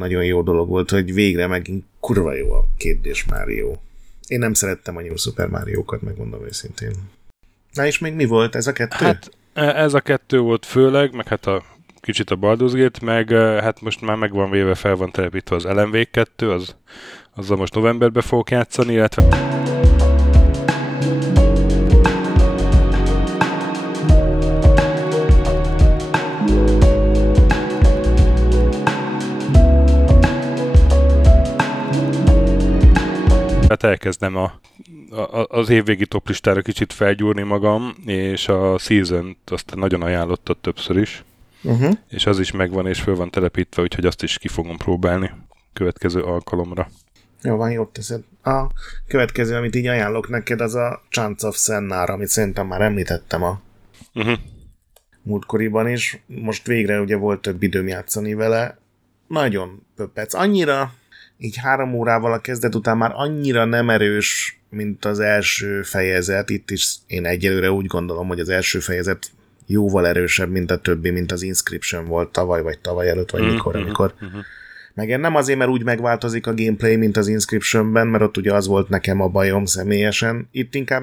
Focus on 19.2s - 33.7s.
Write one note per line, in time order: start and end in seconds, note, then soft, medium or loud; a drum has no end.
19.20 19.32 E2 loud
19.20 20.95 C#3 medium
19.20 21.32 C#3 medium
19.20 21.33 E3 medium
19.20 24.05 G#3 medium
19.20 20.99 B3 medium
19.20 21.32 B3 medium
19.20 20.97 C#4 medium
19.20 21.33 C#4 medium
19.20 21.01 E4 medium
19.20 21.06 B4 medium
19.20 19.66 C#5 medium
19.20 kick loud
19.31 cross-stick loud
19.31 closed hi-hat medium
19.52 closed hi-hat soft
19.66 19.97 B4 medium
19.66 closed hi-hat medium
19.84 20.49 C#2 medium
19.84 kick medium
19.84 closed hi-hat soft
19.99 20.31 C#5 medium
19.99 closed hi-hat medium
20.19 closed hi-hat soft
20.33 20.65 E5 medium
20.33 kick medium
20.33 closed hi-hat medium
20.54 closed hi-hat medium
20.68 cross-stick loud
20.68 closed hi-hat medium
21.00 21.35 C#3 medium
21.00 21.32 C#4 medium
21.00 closed hi-hat medium
21.04 21.35 D#4 medium
21.04 21.38 E4 medium
21.04 21.39 B4 medium
21.22 closed hi-hat medium
21.29 24.02 F#3 medium
21.29 24.03 C#4 medium
21.36 21.87 F#1 loud
21.36 24.06 E3 medium
21.36 24.06 A#3 medium
21.36 24.05 D#4 medium
21.36 24.06 E4 medium
21.36 24.06 F#4 medium
21.36 21.87 C#5 loud
21.36 24.06 D#5 medium
21.36 kick loud
21.36 closed hi-hat medium
21.42 24.08 G#4 medium
21.42 24.09 A#4 medium
21.56 closed hi-hat soft
21.70 closed hi-hat medium
21.90 22.05 A#1 medium
21.90 22.36 A#4 medium
21.90 kick loud
21.90 closed hi-hat soft
22.04 cross-stick loud
22.04 closed hi-hat medium
22.24 closed hi-hat soft
22.36 23.03 C#5 medium
22.36 kick medium
22.36 closed hi-hat medium
22.58 23.23 F#1 medium
22.58 closed hi-hat soft
22.72 kick medium
22.72 closed hi-hat medium
22.92 cross-stick soft
22.92 closed hi-hat soft
23.06 23.38 A#4 medium
23.06 closed hi-hat medium
23.27 closed hi-hat medium
23.41 cross-stick loud
23.41 closed hi-hat medium
23.61 closed hi-hat soft
23.75 closed hi-hat medium
23.95 closed hi-hat medium
24.02 26.40 D#3 medium
24.02 26.42 D#4 medium
24.09 24.59 D#1 loud
24.09 32.23 C#3 medium
24.09 26.45 F#3 medium
24.09 26.45 A#3 medium
24.09 26.45 C#4 medium
24.09 24.17 E4 soft
24.09 26.45 F#4 medium
24.09 24.63 D#5 medium
24.09 kick loud
24.09 closed hi-hat medium
24.14 26.48 F#4 medium
24.14 26.46 A#4 medium
24.14 26.48 C#5 medium
24.42 closed hi-hat medium
24.62 24.78 F#1 medium
24.62 25.09 C#5 medium
24.62 kick loud
24.62 closed hi-hat soft
24.77 cross-stick loud
24.77 closed hi-hat medium
24.97 closed hi-hat soft
25.12 25.42 A#4 medium
25.12 closed hi-hat medium
25.29 25.94 D#1 medium
25.29 kick medium
25.29 closed hi-hat soft
25.45 25.77 C#5 medium
25.45 closed hi-hat medium
25.65 closed hi-hat soft
25.79 26.11 D#5 medium
25.79 kick medium
25.79 closed hi-hat medium
26.00 closed hi-hat medium
26.14 cross-stick loud
26.14 closed hi-hat medium
26.41 29.13 G#3 medium
26.41 29.15 D#4 medium
26.47 27.32 G#1 loud
26.47 29.51 F#3 medium
26.47 29.51 G#3 medium
26.47 32.23 B3 medium
26.47 29.51 F#4 medium
26.47 29.17 F#4 medium
26.47 closed hi-hat medium
26.53 29.19 G#4 medium
26.53 29.21 B4 medium
26.68 closed hi-hat soft
26.82 27.33 C#5 loud
26.82 kick loud
26.82 closed hi-hat medium
27.15 closed hi-hat medium
27.35 27.50 F#1 medium
27.35 27.81 B4 medium
27.35 kick loud
27.35 closed hi-hat soft
27.50 cross-stick loud
27.50 closed hi-hat medium
27.70 closed hi-hat soft
27.82 28.49 C#5 medium
27.82 kick medium
27.82 closed hi-hat medium
28.04 28.68 A#1 medium
28.04 closed hi-hat soft
28.17 kick medium
28.17 closed hi-hat medium
28.37 closed hi-hat soft
28.52 28.83 B4 medium
28.52 closed hi-hat medium
28.73 closed hi-hat medium
28.87 cross-stick loud
28.87 closed hi-hat medium
29.21 closed hi-hat medium
29.40 closed hi-hat medium
29.48 31.86 C#3 medium
29.48 31.88 C#4 medium
29.54 30.05 C#2 loud
29.54 32.25 E3 medium
29.54 33.60 G#3 medium
29.54 31.90 B3 medium
29.54 32.25 C#4 medium
29.54 30.05 E5 medium
29.54 kick loud
29.54 closed hi-hat medium
29.60 31.92 E4 medium
29.64 31.94 B4 medium
29.88 closed hi-hat medium
30.08 30.23 E2 loud
30.08 30.54 C#5 medium
30.08 kick loud
30.08 closed hi-hat soft
30.23 cross-stick loud
30.23 closed hi-hat medium
30.42 closed hi-hat soft
30.57 30.91 B4 medium
30.57 closed hi-hat medium
30.75 31.40 C#2 medium
30.75 kick medium
30.75 closed hi-hat soft
30.90 31.22 C#5 medium
30.90 closed hi-hat medium
31.10 closed hi-hat soft
31.25 31.56 E5 medium
31.25 kick medium
31.25 closed hi-hat medium
31.45 closed hi-hat medium
31.59 cross-stick loud
31.59 closed hi-hat medium
31.90 32.26 C#3 medium
31.90 32.23 C#4 medium
31.90 closed hi-hat medium
31.94 32.26 D#4 medium
31.94 32.29 E4 medium
31.94 32.30 C#5 medium
32.13 closed hi-hat soft
32.21 33.57 F#3 medium
32.21 33.59 C#4 medium
32.27 32.78 F#1 loud
32.27 33.62 E3 medium
32.27 33.62 A#3 medium
32.27 33.61 D#4 medium
32.27 33.62 E4 medium
32.27 33.70 F#4 medium
32.27 32.78 C#5 loud
32.27 33.62 D#5 medium
32.27 kick loud
32.27 closed hi-hat medium
32.33 33.64 G#4 medium
32.33 33.66 A#4 medium
32.47 closed hi-hat soft
32.60 closed hi-hat medium
32.81 32.96 A#1 medium
32.81 33.27 A#4 medium
32.81 kick loud
32.81 closed hi-hat soft
32.95 cross-stick loud
32.95 closed hi-hat medium
33.15 closed hi-hat soft
33.27 33.70 C#5 medium
33.27 kick medium
33.27 closed hi-hat medium
33.49 33.63 F#1 medium
33.49 closed hi-hat soft
33.57 33.70 B2 medium
33.61 33.70 B1 loud
33.61 33.70 D#3 medium
33.61 33.70 F#3 medium
33.61 33.70 B3 medium
33.61 33.70 C#4 medium
33.61 kick medium
33.61 closed hi-hat medium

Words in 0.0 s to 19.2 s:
nagyon jó dolog volt, hogy végre megint kurva jó a kérdés Mario. Én nem szerettem a New Super Mario-kat, megmondom őszintén. Na és még mi volt ez a kettő? Hát ez a kettő volt főleg, meg hát a kicsit a Baldur's Gate, meg e, hát most már meg van véve, fel van telepítve az LMV 2, az, azzal most novemberben fogok játszani, illetve